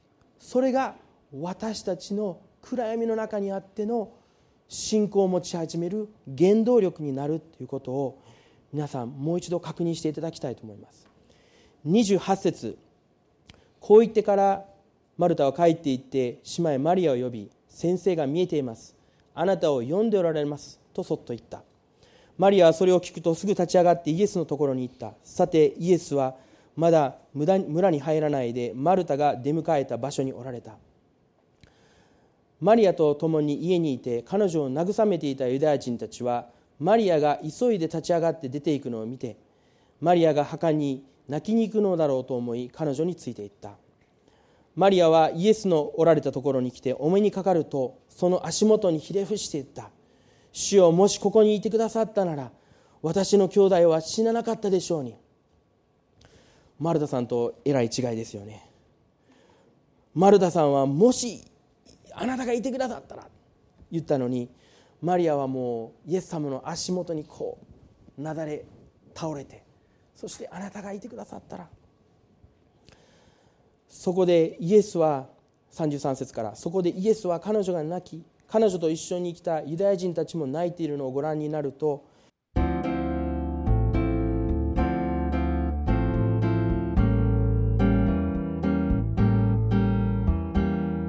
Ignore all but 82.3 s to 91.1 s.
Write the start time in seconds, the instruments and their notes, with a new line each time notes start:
82.56 upright bass D2, nylon-string guitar D3 F3 C4 E4
82.83 nylon-string guitar F3 C4 E4
83.66 upright bass A1, nylon-string guitar A2
83.93 upright bass A1, nylon-string guitar F3 C4 E4
84.49 upright bass D2
84.76 upright bass D2, nylon-string guitar D3 F3 C4 E4
85.32 nylon-string guitar F3 C4 E4
85.86 upright bass A1, nylon-string guitar A2 F3 C4 E4
86.14 upright bass A1
86.42 nylon-string guitar F3 C4 E4
86.69 upright bass D2
86.97 upright bass A1, nylon-string guitar A2 G3 A#3 C#4
87.79 nylon-string guitar G3 A#3 C#4
88.06 upright bass E2, nylon-string guitar E3
88.35 upright bass E2
88.63 nylon-string guitar G3 A#3 C#4
88.90 upright bass A1
89.17 upright bass A1, nylon-string guitar A2 G3 A#3 C#4
89.71 nylon-string guitar G3 A#3 C#4
90.27 upright bass E2, nylon-string guitar E3
90.54 upright bass E2, nylon-string guitar G3 A#3 C#4